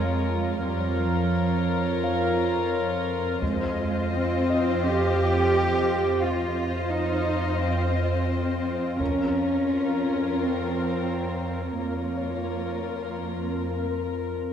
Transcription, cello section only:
Already playing: G#3
0.63 G3
0.98 F3
3.42 G#3
4.12 C4
4.83 G4
6.21 F4
6.91 D#4
7.60 C4
7.94 C4
8.99 C#4
10.40 C4
11.79 A#3

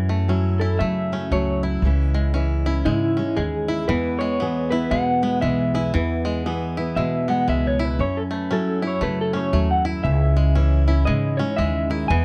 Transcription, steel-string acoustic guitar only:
Already playing: F#2 C#4
0.28 F#3 E4
0.61 C#4
0.81 C#3
1.12 A3
1.32 F#3
1.64 E4
1.84 C#3 E3 G#3 C#4 E4
2.35 E3 E4
2.67 C#4
2.85 G#2
3.19 G#3
3.69 E4
3.88 E2 B3
4.41 E3 G#4
4.71 B3
4.90 B2
5.22 G#3
5.41 E3
5.74 G#4
5.95 E2 B3
6.46 E3 G#4
6.78 B3
6.98 B2
7.29 G#3
7.79 E2
8.00 F#2 C#4
8.51 F#3 E4
8.83 C#4
9.01 C#3
9.34 A3
9.53 F#3
9.85 E4
10.04 C#3 C#4
10.55 E3 E4
10.89 C#4
11.07 G#2
11.40 G#3
11.59 C#3
11.90 D#3
12.10 E2 B3

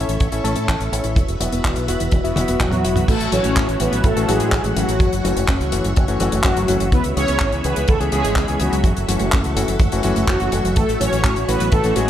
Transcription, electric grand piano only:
Already playing: C#4 E4 A4 E5
0.32 C#4 E4 A4 E5
0.44 C#4 E4 A4 A5
0.92 C#4 E4 A4 E5
1.40 B3 E4 F#4 E5
1.88 B3 E4 F#4 E5
2.24 B3 E4 F#4 E5
2.36 B3 E4 F#4 E5
2.72 B3 E4 F#4 E5
2.84 B3 E4 F#4 E5
3.32 E3 A3 C#4 F#4
3.80 E3 A3 C#4 F#4
4.16 E3 A3 C#4 F#4
4.28 E3 F#3 C#4 F#4
4.64 E3 A3 C#4 F#4
4.76 E3 A3 C#4 F#4
5.24 E3 A3 C#4 F#4
5.72 E3 A3 C#4 F#4
6.08 E3 A3 C#4 F#4
6.20 E3 A3 C#4 F#4
6.56 E3 A3 C#4 F#4
6.68 E3 A3 C#4 F#4
7.16 E3 B3 C#4 G#4
7.64 E3 B3 C#4 G#4
8.00 E3 B3 C#4 G#4
8.12 E3 B3 C#4 G#4
8.48 E3 B3 C#4 G#4
8.60 E3 B3 C#4 G#4
9.08 E3 A3 C#4 F#4
9.56 E3 A3 C#4 F#4
9.92 E3 A3 C#4 F#4
10.04 E3 A3 C#4 F#4
10.40 E3 A3 C#4 F#4
10.52 E3 A3 C#4 F#4
11.00 E3 A3 C#4 F#4
11.48 E3 A3 C#4 F#4
11.84 E3 A3 C#4 F#4
11.96 E3 F#3 C#4 F#4

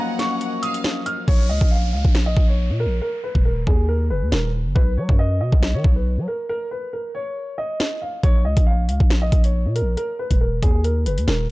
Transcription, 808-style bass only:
1.28 A#1
1.50 C#2
1.61 A#1
1.93 C#2
2.05 A#1
2.37 A#1
2.70 A#2
2.86 A#1
3.35 D#1
3.67 D#2
4.11 F#1
4.22 D#2
4.32 D#1
4.65 F#1
4.76 B1
4.97 F#3
5.09 F#2
5.41 B2
5.52 B1
5.74 D#3
5.84 B1
6.18 F#3
8.23 A#1
8.45 C#2
8.57 A#1
8.89 C#2
9.00 A#1
9.32 A#1
9.66 A#2
9.81 A#1
10.31 D#1
10.62 D#2
11.06 F#1
11.18 D#2
11.28 D#1

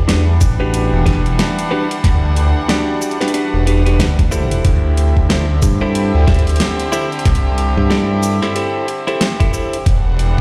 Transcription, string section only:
Already playing: E3 G3 D4 F#5
4.65 D3 C4 E4 G4
9.85 E3 G3 D4 F#5

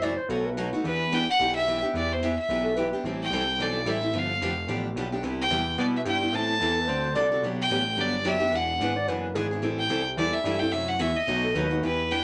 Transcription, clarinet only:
0.02 D5
0.17 C5
0.30 A4
0.46 B4
2.64 A4
2.76 B4
6.60 A4
6.81 B4
6.87 C5
7.15 D5
8.82 B4
8.96 D5
9.09 B4
9.35 G#4
11.43 A4
11.55 B4

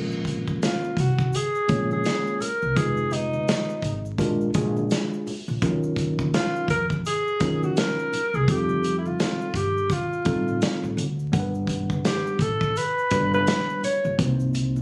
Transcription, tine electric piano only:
Already playing: G#3 A#3 C#4 F4
0.00 A#4
1.68 G#3 A#3 C#4 F4 C#5
2.75 G#3 B3 D#4 F4 B4
4.18 G#3 D4 F4 F#4 A#4
4.55 G#3 D4 F4 F#4 G#4
5.62 F3 C#4 D#4 F4 A#4
5.68 F#3
7.40 F#3 C#4 D#4 F4 A#4
8.48 G3 C4 D#4 F4 A4
10.25 G3 C4 D#4 F4 A4
11.32 G3 B3 D4 A#4 F#5
11.40 B4
13.11 G3 B3 D4 F#4 B4
14.18 A#3 C4 D#4 F#4 B4
14.26 C5

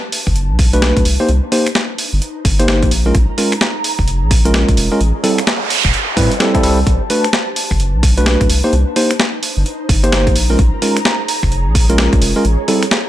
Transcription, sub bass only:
0.27 F#1
0.50 B1
0.97 B1
1.05 C2
1.29 C2
2.13 G1
2.45 G1
2.83 A#1
3.15 A#1
3.99 F1
4.22 A#1
4.69 A#1
4.77 F1
5.01 A1
5.85 E1
6.17 A2
6.64 C2
6.87 B1
7.71 F#1
7.94 B1
8.41 B1
8.50 C2
8.73 C2
9.57 G1
9.89 G1
10.27 A#1
10.59 A#1
11.43 F1
11.66 A#1
12.13 A#1
12.22 F1
12.45 A1

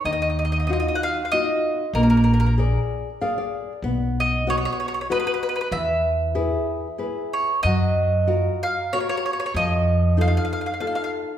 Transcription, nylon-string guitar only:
0.05 D#3
0.69 D#4 F4 F#4
1.33 D#4 F4 F#4
1.95 A#3
2.58 G#4 A#4 D5
3.21 G#4 A#4 D5 F5
3.38 D5
3.84 B3
4.47 F#4 B4 D#5
5.10 F#4 B4 D#5
5.72 E3
6.35 E4 G#4 B4
6.98 E4 G#4 B4
7.66 F#3
8.27 F4 F#4 A#4
8.93 F4 F#4 A#4
9.57 F3
10.17 D#4 F4 A4
10.80 D#4 F4 A4

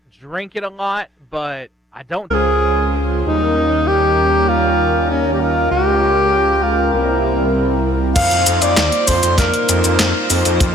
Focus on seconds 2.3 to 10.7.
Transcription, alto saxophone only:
2.34 G#4
3.26 D#4
3.87 G4
4.48 F4
5.10 C#4
5.33 G4
5.40 F4
5.71 G4
6.63 F4
6.93 A#3
8.16 F5
8.62 D5
9.08 C5
9.38 A#4

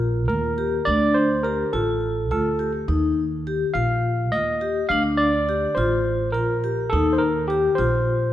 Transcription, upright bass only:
Already playing: A#1
0.29 D#2
0.87 D2
1.74 A1
2.31 D2
2.88 D#2
3.75 A#1
4.33 D#2
4.90 D2
5.77 A1
6.34 A#1
6.93 D#2
7.79 A#1

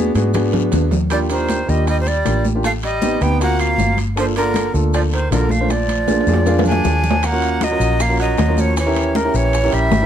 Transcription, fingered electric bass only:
0.15 G#2
0.72 D#2
1.69 D#2
2.26 A1
3.21 D2
3.78 G1
4.74 D2
5.31 A#1
6.27 F2
6.85 D#2
7.80 A#1
8.38 D#2
9.34 A#1
9.73 A#1
9.91 G#1

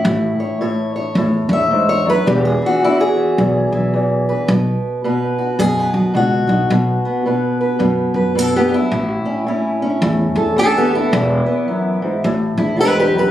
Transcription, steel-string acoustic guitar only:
Already playing: E3 E4
0.07 A2
0.40 C#5
0.61 A2 C#5
0.96 C#5
1.17 A2
1.52 C#5 E5
1.71 G#2
1.89 C#5
2.05 F#2
2.10 B4
2.26 E2 E3 G4
2.45 G#4
2.62 E3
2.66 F#4
2.82 E2 E4
3.01 G#4
3.16 E3
3.38 E2
3.72 E3
3.94 E2
4.29 B4
4.50 B2
5.04 B2 B4
5.38 F#4
5.59 B2 G#4
5.79 B4
5.93 F#4
6.14 B2 F#4
6.47 D#4
6.70 B2
7.05 B3
7.26 B2 B4
7.61 B4
7.79 B2
8.16 B4
8.35 B2 A4
8.56 B3 G4
8.71 F#3 E4
8.91 A2
9.25 C#4
9.47 A2 C#4
9.82 C#4
10.03 A2
10.37 A4
10.56 A2 C#4 A4
10.77 B3 G4
10.92 E3 E4
11.11 E2
11.46 B3
11.68 F#2
12.02 G#2
12.25 A2
12.58 E4
12.79 G#2 G4 B4
12.99 G4 B4
13.12 F#2
13.18 G4 B4

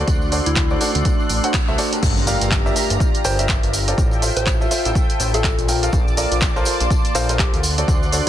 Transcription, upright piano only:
Already playing: F#4 A4 C5 D5
0.32 F#4 A4 C5 D5
0.71 F#4 A4 C5 D5
0.81 F#4 A4 C5 D5
1.44 F#4 A4 C5 F#5
1.68 F#4 A4 C5 E5
1.78 F#4 A4 C5 D5
1.93 G4 A#4 D5 A5
2.27 G4 A#4 D5 F5
2.66 G4 A#4 D5 E5
2.76 G4 A#4 D5 E5
3.25 G4 A#4 D5 G5
3.39 G4 A#4 D5 E5
3.88 F4 A4 C5 D5
4.22 F4 A4 C5 E5
4.61 F4 A4 C5 E5
4.71 F4 A4 C5 E5
5.34 F4 A4 C5 E5
5.69 F4 A4 A#4 G5
5.83 F4 A4 A#4 F5
6.17 F4 A4 A#4 D5
6.56 F4 A4 A#4 C5
6.66 F4 A4 A#4 C5
7.15 F4 A4 A#4 F5
7.29 F4 A4 A#4 C5
7.78 F#4 A4 C5 D5
8.13 F#4 A4 C5 D5

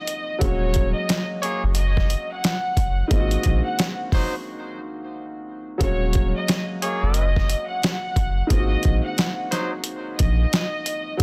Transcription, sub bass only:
0.41 D#1
1.64 F#1
2.77 F#1
3.11 G#1
3.46 A#1
5.81 D#1
7.03 F#1
8.16 F#1
8.50 G#1
8.85 A#1
10.20 A#1

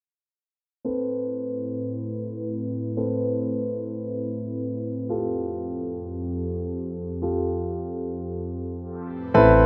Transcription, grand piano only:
0.85 C4 A4 B4
2.97 C4 A4 B4
5.09 F4 G4 A4
7.22 F4 G4 A4
9.34 C4 E4 A4 B4

